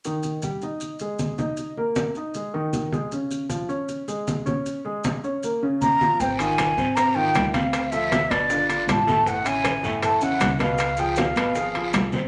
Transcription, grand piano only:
X:1
M:4/4
L:1/8
Q:1/4=156
K:Dblyd
V:1 name="Grand piano"
[E,E]2 [G,G] [Ee]2 [A,A]2 [Ee]- | [Ee] [B,B]2 [Ee] [A,A] [E,E]2 [A,A] | [D,D]2 [F,F] [Dd]2 [A,A]2 [Dd]- | [Dd] [A,A]2 [Dd] [B,B] [D,D]2 [F,F] |
[C,Cc] [E,EF]2 [C,Cc] [C,Cc] [E,EF]2 [C,Cc]- | [C,Cc] [F,F=A]2 [_C,_C_c] [=D,=DF] [D,DF]2 [=A,,=A,A] | [=A,,=A,=A] [^C,^C=E]2 [A,,A,A] [A,,A,A] [C,CE]2 [=B,,=B,=B]- | [=B,,=B,=B] [F,FA]2 [_C,_C_c] [F,FA] [F,FA]2 [=C,=C=c] |]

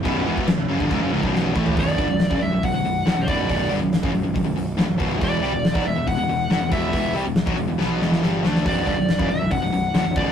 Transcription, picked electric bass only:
X:1
M:4/4
L:1/16
Q:1/4=140
K:Bm
V:1 name="Picked electric bass" clef=bass
B,,,,2 E,,,2 B,,,, B,,,, F,,, G,,, C,,, F,,, C,,, B,,,,3 A,,,2 | B,,,,2 G,,, B,,,,2 F,,, B,,,, B,,,, B,,,, B,,,, B,,,,2 D,,, B,,,, B,,,,2 | B,,,,2 G,,, B,,,,2 F,,, B,,,, B,,,, B,,,, B,,,, B,,,,2 D,,, B,,,, B,,,,2 | E,,,2 =C,, E,,,2 B,,, E,,, E,,, E,,, E,,, E,,,2 G,,, E,,, E,,,2 |
E,,,2 =C,, E,,,2 B,,, E,,, E,,, B,,,2 E,,,2 G,,,2 D,,2 | B,,,,2 G,,, B,,,,2 F,,, B,,,, B,,,, B,,,, B,,,, B,,,,2 D,,, B,,,, B,,,,2 |]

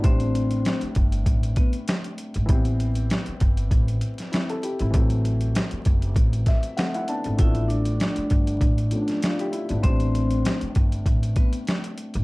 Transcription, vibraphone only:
X:1
M:4/4
L:1/16
Q:"Swing 16ths" 1/4=98
K:C
V:1 name="Vibraphone"
[Cc]4- [Cc] z4 z [B,B] z4 z | z16 | z16 | [Ee]2 [Dd]12- [Dd]2 |
[Cc]4- [Cc] z4 z [B,B] z4 z |]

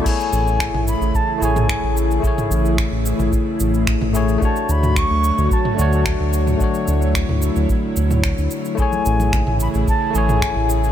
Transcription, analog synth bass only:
X:1
M:4/4
L:1/16
Q:1/4=110
K:A
V:1 name="Analog synth bass" clef=bass
z2 A,,,3 A,,,2 A,,, z2 A,,,3 A,,,3 | z2 A,,,3 A,,,2 A,,, z2 A,,,3 A,,,3 | z2 D,,3 D,,2 D,, z2 D,,3 D,,3 | z2 D,,3 D,,2 D,, z2 D,,3 D,, z2 |
z2 A,,,3 A,,,2 A,,, z2 A,,,3 A,,,3 |]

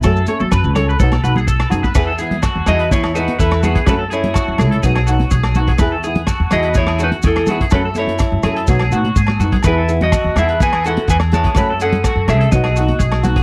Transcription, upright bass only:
X:1
M:4/4
L:1/16
Q:1/4=125
K:E
V:1 name="Upright bass" clef=bass
F,,2 z F, F,, C,,3 B,,,2 B,,,4 F,,2 | E,,4- E,, E,, E,,6 E,,4 | F,,4- F,, F,, C,,2 B,,,4 B,,,4 | E,,4- E,, E,, E,,6 E,,4 |
F,,4- F,, F,, F,,2 B,,,2 A,,2 G,,2 F,,2 | E,,4- E,, E,, E,,6 E,,4 | F,,4- F,, F,, =C,,2 B,,,4 B,,,4 |]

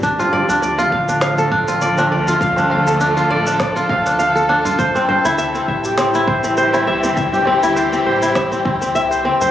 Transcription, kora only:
X:1
M:4/4
L:1/16
Q:"Swing 16ths" 1/4=101
K:Dm
V:1 name="Kora"
D F d D d F f D f A D F d D d F | f D f A D F d D d F f D f A D F | c C c E e C e G C E c C c E e C | e G C E c C c E e C C C e c C c |]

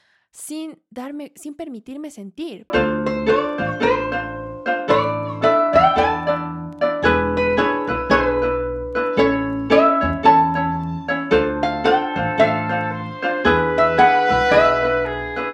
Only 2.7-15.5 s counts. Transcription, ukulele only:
X:1
M:4/4
L:1/8
Q:"Swing" 1/4=112
K:Dm
V:1 name="Ukulele"
[DFAc]2 [DFAc] [DFc] [DFAc] [DFc]2 [DFc] | [DEAd]2 [DEAd] [DEd] [DEAd] [DEd]2 [DEd] | [DE^G=B]2 [DEGB] [DEB] [DEGB] [DEB]2 [DEB] | [^CEA^c]2 [CEAc] [CEc] [CEAc] [CEc]2 [CEc] |
[DFAc]2 [DFAc] [DFc] [DFAc] [DFc]2 [DFc] | [DE^G=B]2 [DEGB] [DEB] [DEGB] [DEB]2 [DEB] |]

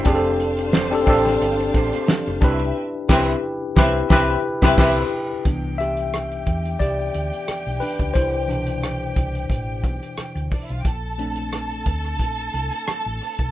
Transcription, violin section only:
X:1
M:4/4
L:1/16
Q:"Swing 16ths" 1/4=89
K:C
V:1 name="Violin section"
[Dcf]12- [Dcf]2 [CBe]2 | z2 [CBe]2 z2 [CBe]2 [CBe]2 z [CBe] [CBe]2 z2 | [Gg]16- | [Gg]12- [Gg]3/2 z/2 [Dd]/2 [Ee]/2 [Ff]/2 [Gg]/2 |
[Aa]16 |]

